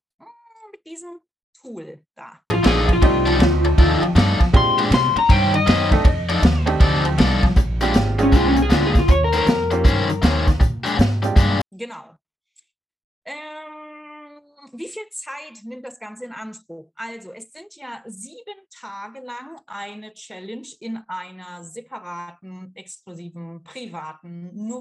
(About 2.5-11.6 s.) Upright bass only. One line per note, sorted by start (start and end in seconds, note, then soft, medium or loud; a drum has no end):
2.50 2.63 A1 medium
2.65 3.01 A#1 medium
3.02 3.39 C2 medium
3.39 3.76 D2 loud
3.78 4.01 D#2 medium
4.02 muted upright bass stroke soft
4.15 4.38 G2 loud
4.54 4.90 A#2 medium
4.91 5.14 C3 medium
5.15 muted upright bass stroke soft
5.29 5.66 G2 medium
5.67 6.04 F#2 loud
6.05 6.42 F2 medium
6.42 6.79 D#2 medium
6.80 7.17 D2 medium
7.19 7.55 C2 loud
7.56 7.93 A#1 medium
7.95 8.32 G#1 medium
8.32 8.69 C2 medium
8.70 9.07 D2 medium
9.08 9.45 D#2 medium
9.46 9.83 F2 medium
9.85 10.21 G2 medium
10.22 10.59 D#2 medium
10.61 10.97 A#2 medium
10.98 11.35 G#2 medium
11.36 11.62 G2 medium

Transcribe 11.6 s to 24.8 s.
Genau. Ähm, wie viel Zeit nimmt das Ganze in Anspruch? Also, es sind ja sieben Tage lang eine Challenge in einer separaten, exklusiven, privaten, nur